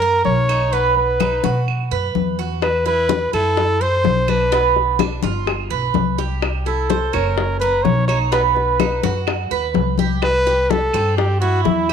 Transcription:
Already playing: F#2 A#4
0.01 A#4, high conga
0.25 B1 C#5, high conga
0.49 D#4, claves
0.72 B3 B4, high conga
0.96 B4, high conga
1.20 D#4, high conga, claves
1.44 B2 F#4, high conga
1.68 high conga, claves
1.91 F#2 B4, high conga
2.15 E2, high conga
2.39 F#4
2.62 B4, high bongo, high conga, claves
2.86 E4 B4, high bongo, high conga
3.09 B4, high bongo, high conga
3.33 F#2 E4 A4, high bongo, high conga, claves
3.57 high bongo, high conga
3.81 C5, high conga
4.04 B1, high bongo, low bongo, high conga
4.28 D4 B4, high bongo, high conga, claves
4.52 B3, high bongo
4.76 high bongo, high conga
4.99 D4, high bongo, high conga, claves
5.23 G1 F4, high bongo, high conga
5.47 high bongo, high conga, claves
5.70 B1 B4, high conga
5.94 C2, high bongo, low bongo, high conga
6.18 G4, high bongo
6.42 high bongo, high conga, claves
6.66 E4 A4, high bongo, high conga
6.90 C5, high bongo, high conga
7.13 F#1 C#4 A#4, high bongo, high conga, claves
7.37 high bongo, high conga
7.60 A#4 B4, high conga
7.84 B1 C#5, high bongo, low bongo, high conga
8.08 D#4 C#5, high bongo, claves
8.32 B3 B4, high bongo, high conga
8.55 B4, high bongo, high conga
8.80 D#4, high bongo, high conga, claves
9.03 F#2 F#4, high bongo, high conga
9.27 high bongo, high conga, claves
9.51 D#2 B4, high conga
9.74 C2, high bongo, low bongo, high conga
9.98 G4, high bongo, high conga
10.22 B4, high bongo, high conga, claves
10.46 G4, high bongo, high conga
10.70 A4, high bongo, high conga
10.94 G2 C4, high bongo, high conga, claves
11.17 G4, high bongo, high conga
11.40 E4 F#4, high conga
11.64 E2 E4, high bongo, low bongo, high conga
11.89 G4, high bongo, claves

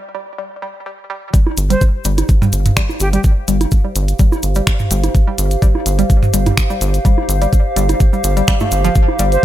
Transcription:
0.15 G3
0.38 G3
0.62 G3
0.86 G3
1.10 G3
1.33 G3 G4, kick, closed hi-hat, cabasa
1.47 C5, low bongo
1.57 G1, closed hi-hat, cabasa
1.70 G3 C5, closed hi-hat, cabasa
1.81 kick, closed hi-hat, cabasa
1.95 F5
2.05 G1 G3, closed hi-hat, cabasa
2.18 closed hi-hat, low bongo, cabasa
2.29 kick, closed hi-hat, cabasa
2.42 G3, mid tom, cabasa
2.53 G1, closed hi-hat, cabasa
2.66 closed hi-hat, mid tom, cabasa
2.77 G3, finger snap, kick, closed hi-hat, cabasa
2.89 low bongo, cabasa
3.00 G1 G4, closed hi-hat, cabasa
3.13 G3 G4, closed hi-hat, cabasa
3.24 kick, closed hi-hat, cabasa
3.48 G1 G3, closed hi-hat, cabasa
3.61 closed hi-hat, low bongo, cabasa
3.71 kick, closed hi-hat, cabasa
3.85 G3
3.96 G1, closed hi-hat, cabasa
4.08 closed hi-hat, cabasa
4.19 G3, kick, closed hi-hat, cabasa
4.32 low bongo, cabasa
4.43 G1, closed hi-hat, cabasa
4.55 G3, closed hi-hat, cabasa
4.67 finger snap, kick, closed hi-hat, cabasa
4.79 mid tom, cabasa
4.91 G1 G3, closed hi-hat, cabasa
5.04 closed hi-hat, low bongo, cabasa
5.15 kick, closed hi-hat, cabasa
5.27 G3
5.38 G1, closed hi-hat, cabasa
5.51 closed hi-hat, cabasa
5.62 G3, kick, closed hi-hat, cabasa
5.75 low bongo
5.86 G1, closed hi-hat, cabasa
5.99 G3, closed hi-hat, cabasa
6.10 kick, closed hi-hat, cabasa
6.23 mid tom, cabasa
6.34 G1 G3, closed hi-hat, cabasa
6.46 closed hi-hat, mid tom, low bongo, cabasa
6.57 finger snap, kick, closed hi-hat, cabasa
6.70 G3, cabasa
6.81 G1, closed hi-hat, cabasa
6.94 closed hi-hat, cabasa
7.05 G3, kick, closed hi-hat, cabasa
7.18 low bongo
7.29 G1, closed hi-hat, cabasa
7.42 G3, closed hi-hat, cabasa
7.53 kick, closed hi-hat, cabasa
7.76 G1 G3, closed hi-hat, cabasa
7.89 closed hi-hat, low bongo, cabasa
8.00 kick, closed hi-hat, cabasa
8.13 G3, cabasa
8.24 G1, closed hi-hat, cabasa
8.37 G3, closed hi-hat, cabasa
8.48 G3, finger snap, kick, closed hi-hat, cabasa
8.60 A3, mid tom, low bongo, cabasa
8.72 G1, closed hi-hat, cabasa
8.84 F3, closed hi-hat, cabasa
8.95 kick, closed hi-hat, cabasa
9.08 low bongo
9.19 G1 G3, closed hi-hat, cabasa
9.32 C5, closed hi-hat, cabasa

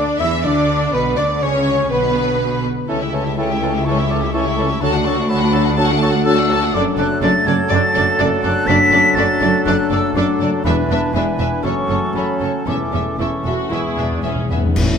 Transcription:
Already playing: D3 A3 D4 F#4 A4 D5 D6
0.18 E2 E3 D4 E4 E5 E6
0.42 D2 D3 D4 A4 D5 D6
0.93 B1 B2 D3 B3 B4 B5
1.16 D2 D3 B3 D4 D5 D6
1.40 C#2 C#3 C#4 G4 C#5 C#6
1.67 B4
1.89 B1 B2 D3 B3 B4 B5
1.93 B4
2.16 B3
2.40 G4
2.64 B4
2.87 C#2 C#3 E3 A3 C#4 E4 A4 C#5
2.99 E4 G4 E5
3.11 E3 A3 C#4 E4 A4 C#5 A5
3.24 E4 G4 E5
3.37 E3 A3 C#4 E4 A4 C#5 G5
3.48 E4 G4 E5
3.61 E3 C#4 E4 A4 C#5
3.74 E4 G4 E5
3.85 C#3 A3 C#4 E4 A4 C#5 C#6
3.89 E3
3.97 E4 G4 E5
4.09 E3 A3 C#4 E4 A4 C#5 D6
4.21 E4 G4 E5
4.33 E3 A3 C#4 E4 A4 C#5 C#6
4.45 E4 G4 E5
4.56 E3 C#4 E4 A4 C#5
4.68 E4 G4 E5
4.80 D2 D3 F#3 A3 D4 F#4 A4 A5
4.92 D4 F#4 F#5
5.04 F#3 D4 F#4 A4 A5 C#6
5.16 D4 F#4 F#5
5.28 F#3 D4 F#4 A4 A5 B5
5.38 F#4 F#5
5.43 D4
5.51 F#3 D4 A4 D5 A5
5.55 F#4
5.63 F#4 F#5
5.67 D4
5.75 F#3 A3 F#4 A4 A5
5.79 D4 F#4 A5
5.87 F#4 F#5
5.91 D4
5.98 D4 A4 A5
6.02 F#3 D4 F#4 A4 C#6
6.11 D4 F#4 F#5
6.23 F#3 D4 F#4 A4 A5 E6
6.37 D4 F#4 F#5
6.48 F#3 D4 F#4 A4 D5 A5
6.61 D4 F#4 F#5
6.73 F#1 F#2 F#3 A3 D4 A4 D5 D6
6.97 F#1 F#2 A3 D4 A4 D5 F#6
7.21 F#1 F#2 A3 D4 F#4 A4 D5 A6
7.46 F#1 F#2 D4 A4 D5 G#6
7.69 F#1 F#2 A3 D4 A4 D5 A6
7.94 F#1 F#2 A3 D4 A4 D5
8.19 F#1 F#2 D4 F#4 A4 D5
8.43 F#1 F#2 D4 A4 D5 F#6
8.67 F#1 F#2 A3 D4 A4 D5 B6
8.91 F#1 F#2 A3 D4 A4 D5
9.15 F#1 F#2 A3 D4 F#4 A4 D5 A6
9.41 F#1 F#2 D4 A4 D5
9.66 F#1 F#2 F#3 A3 D4 A4 D5 F#6
9.90 F#1 F#2 A3 D4 A4 D5 E6
10.14 F#1 F#2 A3 D4 F#4 A4 D5 D6
10.40 F#1 F#2 D4 A4 D5
10.64 E1 E2 E3 B3 D4 B4 E5
10.90 E1 E2 G#3 D4 B4 E5 A5
11.13 E1 E2 E3 B3 D4 B4 E5 G#5
11.17 D4
11.39 E1 E2 D4 G#4 B4 E5
11.64 F#1 F#2 F#3 A3 C#4 A4 C#5 C#6
11.89 F#1 F#2 A3 C#4 A4 C#5
12.14 F#1 F#2 C#4 A4 C#5 B5
12.40 F#1 F#2 C#4 A4 C#5 A5
12.66 E1 E2 E3 A3 C#4 A4 D6
12.70 E5
12.92 E1 E2 A3 C#4 A4 E5
13.18 E1 E2 E3 A3 C#4 E4 A4 E5 C#6
13.45 E1 E2 E4 F#4 A4 E5
13.71 E1 E2 E3 G#3 B3 E4 G#4 E5
13.80 E2
13.87 E2
13.96 E1 E2 B3 D4 G#4 E5
14.03 E2
14.12 E2
14.20 E2 E5
14.24 E1 E2 C#4 G#4
14.35 E2
14.43 E2
14.50 E1 E2 B3 G#4 B4 E5
14.58 E2
14.66 E2
14.76 A1 A2 C#4 E4, concert bass drum, crash
14.93 E4

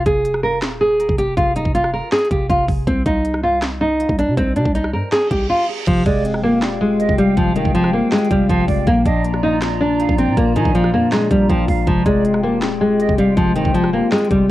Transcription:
0.06 F1 G#4, kick, closed hi-hat
0.25 closed hi-hat
0.34 cross-stick
0.43 A#4
0.62 D#1, finger snap, snare, closed hi-hat
0.81 G#4
1.00 closed hi-hat
1.09 F1, kick
1.18 G4, closed hi-hat
1.37 F1 F4, kick, closed hi-hat
1.56 D#4, closed hi-hat
1.65 F1, kick
1.75 F4, closed hi-hat
1.84 cross-stick
1.93 A#4
2.12 G#4, finger snap, snare, closed hi-hat
2.18 closed hi-hat
2.25 closed hi-hat
2.31 F1 G4, kick, closed hi-hat
2.50 F1 F4, kick, closed hi-hat
2.68 F1, kick, open hi-hat
2.87 C2 C4, kick, closed hi-hat
3.06 C2 D#4, kick, closed hi-hat
3.25 closed hi-hat
3.34 cross-stick
3.43 F4
3.62 finger snap, snare, closed hi-hat
3.81 D#4
4.00 closed hi-hat
4.09 C2, kick
4.18 D4, closed hi-hat
4.28 C3
4.37 C2 C4, kick, closed hi-hat
4.56 C3 D4, closed hi-hat
4.65 C2, kick
4.75 D#4, closed hi-hat
4.84 cross-stick
4.93 G2 A#4
5.12 G#4, finger snap, snare, closed hi-hat, reverse cymbal
5.31 C2 G4, kick, closed hi-hat
5.50 F4
5.87 F1 F3 G4 F5 G5, kick, closed hi-hat, crash
6.06 F1 G#3 D5, kick, closed hi-hat
6.24 C4, closed hi-hat
6.34 cross-stick
6.43 A#3 F4
6.62 D#1 G4, finger snap, snare, closed hi-hat
6.81 G#3 F4
7.00 D#5, closed hi-hat
7.09 F1, kick
7.18 G3 G#3 F5, closed hi-hat
7.37 F1 F3 G3, kick, closed hi-hat
7.56 D#3 G#3 G5, closed hi-hat
7.65 F1, kick
7.75 F3 C4, closed hi-hat
7.84 cross-stick
7.93 A#3 F4
8.12 G#3 G4, finger snap, snare, closed hi-hat
8.18 closed hi-hat
8.25 closed hi-hat
8.31 F1 G3 F4, kick, closed hi-hat
8.49 F1 F3 F5, kick, closed hi-hat
8.68 F1 G#3 D5, kick, open hi-hat
8.87 A#1 A#2 A#3 F4 D5 A#5, kick, closed hi-hat
9.05 A#1 F3 D4 D#5, kick, closed hi-hat
9.25 A#3, closed hi-hat
9.34 cross-stick
9.43 D4 D#4
9.62 F4, finger snap, snare, closed hi-hat
9.81 D4
10.00 F5, closed hi-hat
10.09 A#1, kick
10.18 F3 C4 G5, closed hi-hat
10.28 A#2
10.37 A#1 A#2 A#3, kick, closed hi-hat
10.56 A#2 D#3 F3 G#5, closed hi-hat
10.65 A#1, kick
10.74 F3 A#3, closed hi-hat
10.84 cross-stick
10.93 F2 A#3 D4
11.12 G#3 F4, finger snap, snare, closed hi-hat
11.31 A#1 G3 D4, kick, closed hi-hat
11.50 A#1 F3 G5, kick, closed hi-hat
11.68 A#1 F3 F5, kick, open hi-hat
11.87 F1 F3 G#3 G5, kick, closed hi-hat
12.06 F1 G#3 C4 D5, kick, closed hi-hat
12.24 F4, closed hi-hat
12.34 cross-stick
12.43 A#3 G4
12.62 D#1 G#4, finger snap, snare, closed hi-hat
12.81 G#3 G4
13.00 D#5, closed hi-hat
13.09 F1, kick
13.18 G3 C4 F5, closed hi-hat
13.37 F1 F3 G#3, kick, closed hi-hat
13.56 D#3 C4 G5, closed hi-hat
13.65 F1, kick
13.75 F3 F4, closed hi-hat
13.84 cross-stick
13.93 A#3 G4
14.12 G#3 G#4, finger snap, snare, closed hi-hat
14.18 closed hi-hat
14.25 closed hi-hat
14.31 F1 G3 G4, kick, closed hi-hat

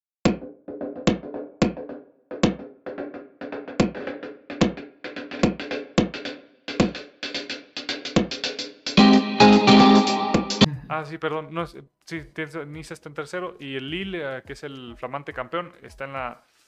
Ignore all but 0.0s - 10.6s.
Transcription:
0.25 kick
0.41 closed hi-hat
0.68 closed hi-hat
0.81 closed hi-hat
0.95 closed hi-hat
1.07 kick
1.23 closed hi-hat
1.34 closed hi-hat
1.62 kick
1.76 closed hi-hat
1.89 closed hi-hat
2.31 closed hi-hat
2.43 kick, closed hi-hat
2.59 closed hi-hat
2.86 closed hi-hat
2.98 closed hi-hat
3.14 closed hi-hat
3.41 closed hi-hat
3.52 closed hi-hat
3.67 closed hi-hat
3.80 kick
3.94 closed hi-hat
3.96 closed hi-hat
4.00 closed hi-hat
4.02 closed hi-hat
4.04 closed hi-hat
4.07 closed hi-hat
4.22 closed hi-hat
4.50 closed hi-hat
4.60 kick, closed hi-hat
4.77 closed hi-hat
5.04 closed hi-hat
5.16 closed hi-hat
5.31 closed hi-hat
5.34 closed hi-hat
5.39 closed hi-hat
5.43 kick
5.59 closed hi-hat
5.71 closed hi-hat
5.98 kick
6.14 closed hi-hat
6.25 closed hi-hat
6.68 closed hi-hat
6.80 kick, closed hi-hat
6.94 closed hi-hat
7.23 closed hi-hat
7.34 closed hi-hat
7.49 closed hi-hat
7.76 closed hi-hat
7.89 closed hi-hat
8.05 closed hi-hat
8.16 kick
8.31 closed hi-hat
8.43 closed hi-hat
8.58 closed hi-hat
8.86 closed hi-hat
8.98 G#3 C4 D#4 G4, kick, closed hi-hat
9.13 closed hi-hat
9.40 G#3 C4 D#4 G#4, closed hi-hat
9.52 closed hi-hat
9.67 G#3 C4 D#4 G4, closed hi-hat
9.79 G#3 C4 D#4 G4, kick
9.95 closed hi-hat
10.07 closed hi-hat
10.34 kick
10.50 closed hi-hat
10.61 G#3, closed hi-hat

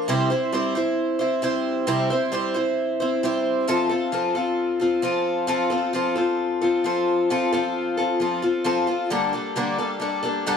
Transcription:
0.08 C3 G3 C4 E4 C5
0.30 C4 E4 C5
0.52 G3 C4 E4 C5
0.75 C4 E4 C5
1.19 C4 E4 C5
1.42 G3 C4 E4 C5
1.87 C3 G3 C4 E4 C5
2.10 C4 E4 C5
2.32 G3 C4 E4 C5
2.54 C4 E4 C5
3.00 C4 E4 C5
3.23 G3 C4 E4 C5
3.68 F3 C4 F4 A4
3.89 C4 F4 A4
4.12 F3 C4 F4 A4
4.35 C4 F4 A4
4.80 C4 F4 A4
5.02 F3 C4 F4 A4
5.47 F3 C4 F4 A4
5.70 C4 F4 A4
5.93 F3 C4 F4 A4
6.16 C4 F4 A4
6.61 C4 F4 A4
6.84 F3 C4 F4 A4
7.30 F3 C4 F4 A4
7.53 F3 C4 F4 A4
7.97 C4 F4 A4
8.20 F3 C4 F4 A4
8.42 C4 F4 A4
8.64 F3 C4 F4 A4
8.87 C4 F4 A4
9.10 G2 D3 G3 A#3 D4 A4
9.33 G3 A#3 D4 A4
9.56 G2 D3 G3 A#3 D4 A4
9.78 G3 A#3 D4 A4
10.00 G3 A#3 D4 A4
10.23 G3 A#3 D4 A4
10.46 G2 D3 G3 A#3 D4 A4

